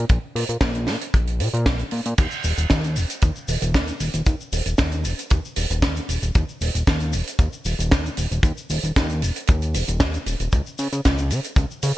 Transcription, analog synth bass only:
0.10 0.19 A#1 medium
0.35 0.44 A#2 medium
0.49 0.57 A#2 medium
0.61 0.89 A#1 loud
0.88 0.97 A#2 medium
1.14 1.41 A#1 medium
1.40 1.49 A#2 medium
1.54 1.68 A#2 medium
1.66 1.84 A#1 medium
1.92 2.01 A#2 medium
2.06 2.14 A#2 medium
2.18 2.27 D#2 medium
2.44 2.53 D#1 medium
2.58 2.66 D#1 medium
2.71 2.98 D#2 loud
2.96 3.05 D#1 medium
3.23 3.32 D#2 medium
3.48 3.57 D#1 medium
3.62 3.76 D#1 loud
3.74 3.92 D#2 medium
4.00 4.10 D#1 medium
4.14 4.22 D#1 medium
4.27 4.36 D#2 medium
4.52 4.62 D#1 medium
4.66 4.75 D#1 medium
4.79 5.06 D#2 loud
5.05 5.14 D#1 medium
5.31 5.40 D#2 medium
5.57 5.66 D#1 medium
5.71 5.84 D#1 loud
5.82 6.01 D#2 medium
6.09 6.18 D#1 medium
6.23 6.31 D#1 medium
6.35 6.45 D#2 medium
6.61 6.70 D#1 medium
6.75 6.83 D#1 medium
6.87 7.15 D#2 loud
7.14 7.23 D#1 medium
7.39 7.48 D#2 medium
7.65 7.75 D#1 medium
7.79 7.93 D#1 loud
7.92 8.10 D#2 medium
8.18 8.27 D#1 medium
8.32 8.40 D#1 medium
8.43 8.53 D#2 loud
8.70 8.79 D#1 medium
8.84 8.92 D#1 medium
8.96 9.24 D#2 loud
9.22 9.31 D#1 medium
9.49 9.76 D#2 medium
9.75 9.84 D#1 medium
9.88 10.02 D#1 medium
10.00 10.18 D#2 medium
10.26 10.36 D#1 medium
10.40 10.49 D#1 medium
10.53 10.62 C#2 medium
10.79 10.88 C#3 medium
10.93 11.01 C#3 medium
11.06 11.33 C#2 loud
11.31 11.40 C#3 medium
11.56 11.66 C#2 medium
11.83 11.92 C#3 medium

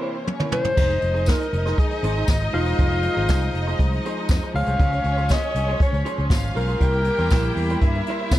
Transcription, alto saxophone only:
0.53 1.30 C5 loud
1.28 1.81 A#4 loud
1.79 2.29 G#4 medium
2.54 4.01 F4 loud
4.56 5.33 F5 loud
5.31 5.81 D#5 medium
5.83 6.28 C#5 medium
6.56 8.03 A#4 loud

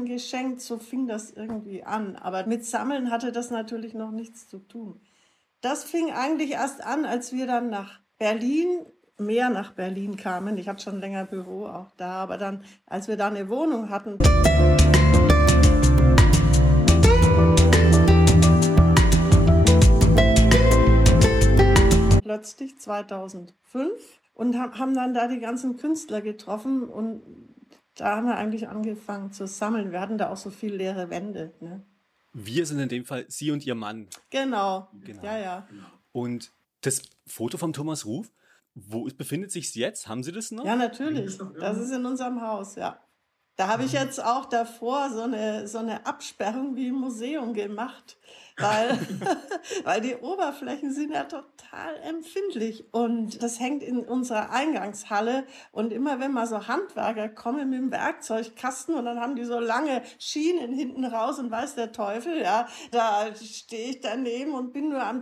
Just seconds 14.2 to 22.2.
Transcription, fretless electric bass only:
14.24 14.70 D2 medium
14.78 15.22 D2 loud
15.28 15.75 D2 medium
15.83 16.18 C2 medium
16.18 16.53 A1 medium
16.53 16.77 C2 medium
16.88 17.49 E2 loud
17.57 18.01 E2 medium
18.07 18.54 E2 medium
18.77 18.92 E2 medium
19.47 19.62 E2 medium
19.67 19.78 E2 medium
19.82 20.28 A1 medium
20.37 20.80 A1 loud
20.86 21.33 A1 medium
21.41 21.76 G1 medium
21.76 22.11 E1 medium
22.11 22.21 G1 medium

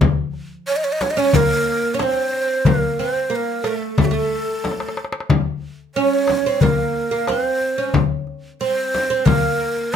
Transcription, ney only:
0.67 0.78 C#5 medium
0.76 0.86 D#5 medium
0.84 0.94 C#5 medium
0.92 1.03 D#5 medium
1.02 1.12 C#5 medium
1.11 1.20 D#5 medium
1.19 1.37 C#5 medium
1.35 1.96 A#4 medium
1.94 2.05 C#5 medium
2.03 2.69 C5 medium
2.67 3.02 A#4 medium
3.01 3.37 C5 medium
3.35 3.69 A#4 medium
3.67 3.99 A4 medium
4.01 4.06 A4 medium
4.05 4.16 F#4 medium
4.14 4.98 A4 medium
5.95 6.63 C#5 medium
6.62 7.30 A#4 medium
7.29 7.95 C5 medium
8.62 9.27 C5 medium
9.26 9.94 A#4 medium

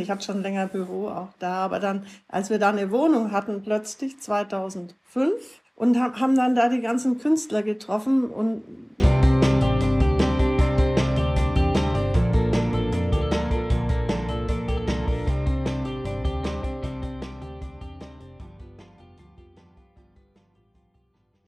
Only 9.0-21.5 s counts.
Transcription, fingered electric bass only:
9.03 9.59 C2 loud
9.62 9.78 A1 medium
9.81 9.97 G1 medium
10.01 10.34 D2 loud
10.58 11.14 C2 loud
11.17 11.50 D2 medium
11.56 11.73 E2 loud
11.75 11.92 D2 medium
11.94 12.11 G1 medium
12.14 12.70 A#1 loud
12.73 12.92 A1 medium
12.92 13.09 F2 loud
13.13 13.45 D2 loud
13.71 14.28 A#1 loud
14.28 14.68 C2 medium
14.68 14.85 D2 medium
14.87 15.04 C2 medium
15.07 15.24 A#1 medium
15.27 15.85 C2 loud
15.85 16.02 A1 medium
16.04 16.25 G1 medium
16.25 16.58 D2 medium
16.83 17.39 C2 medium
17.42 17.75 D2 medium
17.81 18.00 E2 medium
18.00 18.17 D2 medium
18.20 18.37 F1 medium
18.40 18.96 G1 loud
18.99 19.16 F1 loud
19.19 19.35 D2 medium
19.38 19.71 F2 medium
19.97 20.53 G1 loud
20.56 20.89 A1 medium
20.94 21.11 B1 medium
21.14 21.31 A1 medium
21.33 21.47 F1 medium

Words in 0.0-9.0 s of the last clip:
Ich hatte schon länger Büro auch da, aber dann, als wir da eine Wohnung hatten, plötzlich 2005 und haben dann da die ganzen Künstler getroffen und